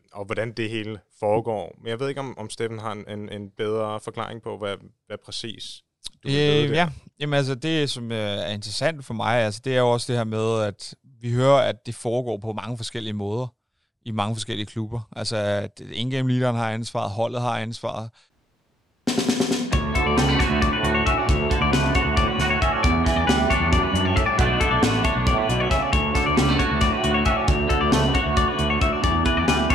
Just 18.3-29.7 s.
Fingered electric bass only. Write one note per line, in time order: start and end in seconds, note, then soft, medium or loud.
19.73 19.90 D2 medium
20.06 20.14 D2 medium
20.17 20.34 C#2 medium
20.50 20.67 D2 medium
20.83 21.00 D2 medium
21.29 21.46 D2 medium
21.61 21.69 D2 medium
21.72 21.89 C#2 medium
22.05 22.22 D2 medium
22.38 22.56 D2 medium
22.84 23.01 E2 medium
23.16 23.25 E2 medium
23.27 23.44 D2 medium
23.60 23.77 E2 medium
23.93 24.11 F#2 medium
24.39 24.56 B1 medium
24.71 24.80 B1 medium
24.82 24.99 A1 medium
25.15 25.33 B1 medium
25.49 25.66 B1 medium
25.93 26.10 D2 medium
26.26 26.35 D2 medium
26.37 26.54 C#2 medium
26.71 26.88 D2 medium
27.04 27.21 D2 medium
27.48 27.65 D2 medium
27.81 27.90 D2 medium
27.91 28.09 C#2 medium
28.26 28.43 D2 medium
28.59 28.76 D2 medium
29.03 29.21 E2 medium
29.37 29.45 E2 medium
29.47 29.64 D2 medium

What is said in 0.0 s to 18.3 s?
og hvordan det hele foregår. Men jeg ved ikke, om, om Steffen har en, en, en bedre forklaring på, hvad, hvad præcis du øh, Ja, jamen altså det, som øh, er interessant for mig, altså det er jo også det her med, at vi hører, at det foregår på mange forskellige måder i mange forskellige klubber. Altså, at in-game leaderen har ansvaret, holdet har ansvaret,